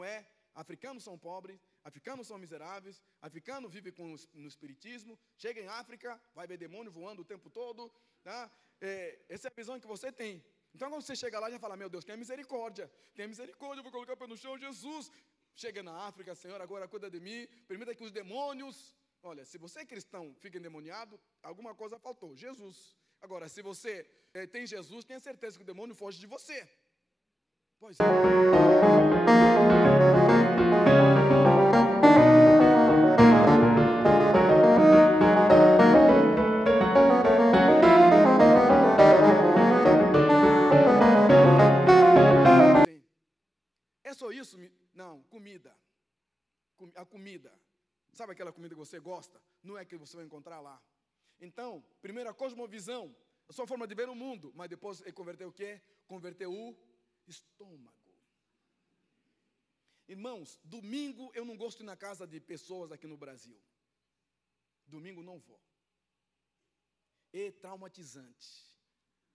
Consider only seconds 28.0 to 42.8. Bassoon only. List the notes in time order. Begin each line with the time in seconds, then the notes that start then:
Already playing: G#3
28.10 F#3
28.53 F3
28.68 F#3
28.82 G#3
29.27 A#3
29.57 G#3
29.99 F#3
30.14 G#3
30.28 A#3
30.72 G#3
31.01 G3
31.45 F3
31.58 G3
31.73 A#3
32.03 D4
32.17 D#4
32.60 B3
32.75 A#3
32.89 D#3
33.03 F#3
33.17 A#3
33.32 G#3
33.47 D3
34.05 G#3
34.19 G#3
34.33 F#3
34.63 A#3
34.77 D#4
35.20 G#3
35.36 G#3
35.49 F#3
35.79 A#3
35.94 C#4
36.95 C#4
37.10 B3
37.24 A3
37.39 A#3
37.53 C#4
37.68 D#4
37.82 E4
37.97 F4
38.11 D#4
38.25 C4
38.39 A#3
38.55 B3
38.69 C#4
38.84 A3
38.99 G3
39.12 F#3
39.22 G#3
39.32 F#3
39.42 F3
39.56 A#3
39.71 B3
39.85 F#3
40.29 D4
40.72 C#4
40.87 B3
41.01 A#3
41.15 G#3
41.30 F#3
41.45 F3
41.59 G#3
41.88 F#4
42.02 F4
42.17 G#3
42.31 C#4
42.45 F4
42.60 D#4
42.75 D4